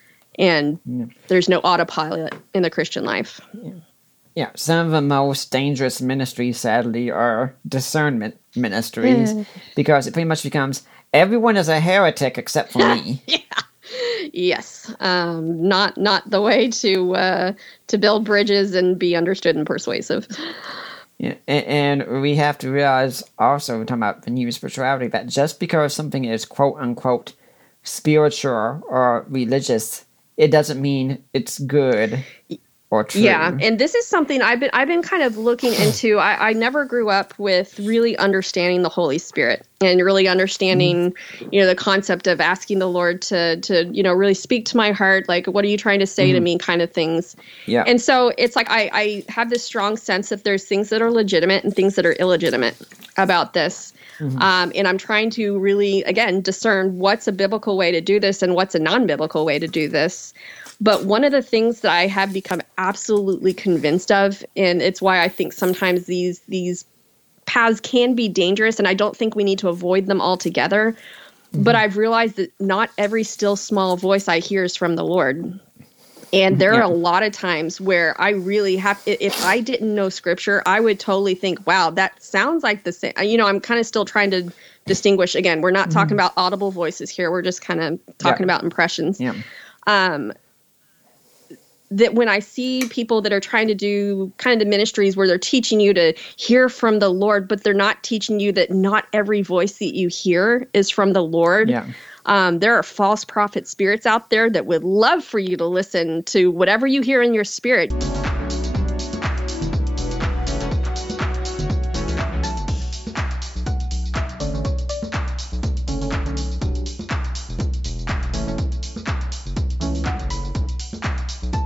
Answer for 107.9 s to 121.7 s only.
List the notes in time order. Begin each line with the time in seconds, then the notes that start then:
Already playing: A3 B3 D4 F#4 C#5
108.00 F#1 D3 A3 C#4, open hi-hat, tambourine
108.14 D3 A3 C#4, open hi-hat, tambourine
108.25 kick, clap, tambourine
108.39 B1 D3 A3 C#4
108.50 open hi-hat, tambourine
108.64 closed hi-hat, tambourine
108.74 E1 F#3 G3 D4 E4 F#4, kick, tambourine
108.88 closed hi-hat
108.99 open hi-hat, tambourine
109.13 closed hi-hat, tambourine, high conga
109.24 kick, clap, tambourine
109.38 closed hi-hat
109.42 B4
109.48 F#5, open hi-hat, tambourine
109.61 E1, closed hi-hat, tambourine, low conga
109.73 kick, tambourine, high conga
109.87 closed hi-hat
109.98 E1, open hi-hat, tambourine
110.11 closed hi-hat, tambourine
110.22 kick, clap, tambourine
110.46 F#1 E3 A3 C#4 F#4 E5, open hi-hat, tambourine
110.60 E1 E3 A3 C#4, closed hi-hat, tambourine
110.71 kick, tambourine
110.85 clap, closed hi-hat
110.95 C#5, open hi-hat, tambourine
111.10 closed hi-hat, tambourine, high conga
111.20 kick, clap, tambourine
111.34 closed hi-hat
111.45 open hi-hat, tambourine
111.59 F#1, closed hi-hat, tambourine, low conga
111.70 kick, tambourine, high conga
111.84 closed hi-hat
111.94 E1 E3 A3 C#4, open hi-hat, tambourine
112.07 C#2 E3 A3 C#4, open hi-hat, tambourine
112.19 C#2 E5, kick, clap, tambourine
112.32 E3 A3 C#4
112.43 B1 A5, open hi-hat, tambourine
112.57 F#1, closed hi-hat, tambourine
112.68 B1, kick, closed hi-hat, crash, tambourine
112.82 closed hi-hat, tambourine
112.93 open hi-hat, tambourine
113.07 tambourine, high conga
113.17 kick, clap, closed hi-hat, tambourine
113.31 closed hi-hat, tambourine
113.42 open hi-hat, tambourine
113.56 B1, tambourine
113.66 F#5, kick, closed hi-hat, tambourine, high conga
113.80 closed hi-hat, tambourine
113.91 B1, open hi-hat, tambourine
114.06 tambourine
114.15 E5, kick, clap, closed hi-hat, tambourine
114.29 closed hi-hat, tambourine
114.40 F#1 D3 A3 C#4 D5, open hi-hat, tambourine
114.53 A1 D3 A3 C#4, tambourine
114.65 C#5, kick, closed hi-hat, tambourine
114.79 closed hi-hat, tambourine
114.89 D5, open hi-hat, tambourine
115.02 tambourine, high conga
115.14 kick, clap, closed hi-hat, tambourine
115.28 closed hi-hat, tambourine
115.39 open hi-hat, tambourine
115.52 B1, tambourine
115.63 kick, closed hi-hat, tambourine, high conga
115.77 closed hi-hat, tambourine
115.87 F#1 D3 A3 C#4, open hi-hat, tambourine
116.01 D3 A3 C#4, open hi-hat, tambourine
116.12 kick, clap, closed hi-hat, tambourine
116.25 B1 D3 A3 C#4, closed hi-hat, tambourine
116.37 open hi-hat, tambourine
116.51 tambourine
116.61 E1 F#3 G3 D4, kick, closed hi-hat, tambourine
116.75 closed hi-hat, tambourine
116.86 open hi-hat, tambourine
116.99 tambourine, high conga
117.11 kick, clap, closed hi-hat, tambourine
117.24 closed hi-hat, tambourine
117.35 open hi-hat, tambourine
117.49 E1, tambourine
117.59 kick, closed hi-hat, tambourine, high conga
117.74 closed hi-hat, tambourine
117.84 E1, open hi-hat, tambourine
117.99 tambourine
118.09 kick, clap, closed hi-hat, tambourine
118.23 closed hi-hat, tambourine
118.33 F#1 E3 A3 C#4, open hi-hat, tambourine
118.47 E1 E3 A3 C#4, tambourine
118.58 kick, closed hi-hat, tambourine
118.72 closed hi-hat, tambourine
118.83 open hi-hat, tambourine
118.96 tambourine, high conga
119.07 kick, clap, closed hi-hat, tambourine
119.21 closed hi-hat, tambourine
119.32 open hi-hat, tambourine
119.46 F#1, tambourine
119.56 kick, closed hi-hat, tambourine, high conga
119.70 closed hi-hat, tambourine
119.80 C#2 E3 A3 C#4, open hi-hat, tambourine
119.95 open hi-hat, tambourine
120.06 F#5, kick, clap, closed hi-hat, tambourine
120.19 F#1, closed hi-hat, tambourine
120.30 B5, open hi-hat, tambourine
120.45 tambourine
120.55 B1, kick, closed hi-hat, tambourine
120.69 closed hi-hat, tambourine
120.80 open hi-hat, tambourine
120.93 tambourine, high conga
121.04 kick, clap, closed hi-hat, tambourine
121.18 closed hi-hat, tambourine
121.29 open hi-hat, tambourine
121.42 B1, tambourine
121.53 A5, kick, closed hi-hat, tambourine, high conga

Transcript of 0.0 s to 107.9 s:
And there's no autopilot in the christian life. Yeah, some of the most dangerous ministries, sadly, are discernment ministries. Because it pretty much becomes everyone is a heretic except for me. Yes um, not not the way to uh, to build bridges and be understood and persuasive Yeah, a- and we have to realize also, we're talking about the new spirituality, that just because something is quote unquote spiritual or religious, it doesn't mean it's good. Yeah, and this is something I've been I've been kind of looking into. I, I never grew up with really understanding the Holy Spirit and really understanding, mm. you know, the concept of asking the Lord to to you know really speak to my heart, like what are you trying to say to mm. me, kind of things. Yeah. And so it's like I I have this strong sense that there's things that are legitimate and things that are illegitimate about this. Mm-hmm. Um, and I'm trying to really, again, discern what's a biblical way to do this and what's a non biblical way to do this. But one of the things that I have become absolutely convinced of, and it's why I think sometimes these these paths can be dangerous, and I don't think we need to avoid them altogether. Mm-hmm. But I've realized that not every still small voice I hear is from the Lord. And there are Yeah. a lot of times where I really have, if I didn't know scripture, I would totally think, wow, that sounds like the same. You know, I'm kind of still trying to distinguish. Again, we're not talking mm-hmm. about audible voices here. We're just kind of talking Yeah. about impressions Yeah. Um, that when I see people that are trying to do kind of the ministries where they're teaching you to hear from the Lord, but they're not teaching you that not every voice that you hear is from the Lord. Yeah. Um, there are false prophet spirits out there that would love for you to listen to whatever you hear in your spirit.